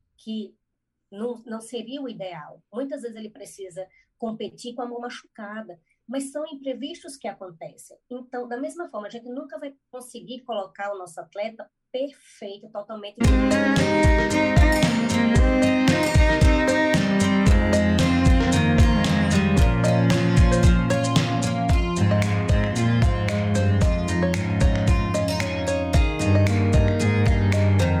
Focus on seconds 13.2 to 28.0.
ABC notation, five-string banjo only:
X:1
M:4/4
L:1/16
Q:"Swing 16ths" 1/4=113
K:Fm
V:1 name="Five-string banjo"
z2 e z c z2 B2 z f z4 z | z2 e z c z2 B2 z c z4 z | z2 e z c z2 B2 z f z4 z | z2 e z d z2 c2 z d z4 z |
f2 z e z2 e2 z2 f2 e z c z | e2 z d z2 d2 z2 e2 z2 d z | f2 z e z2 e2 z2 f2 e z c z |]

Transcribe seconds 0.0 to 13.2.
que não, não seria o ideal. Muitas vezes ele precisa competir com a mão machucada, mas são imprevistos que acontecem. Então, da mesma forma, a gente nunca vai conseguir colocar o nosso atleta perfeito, totalmente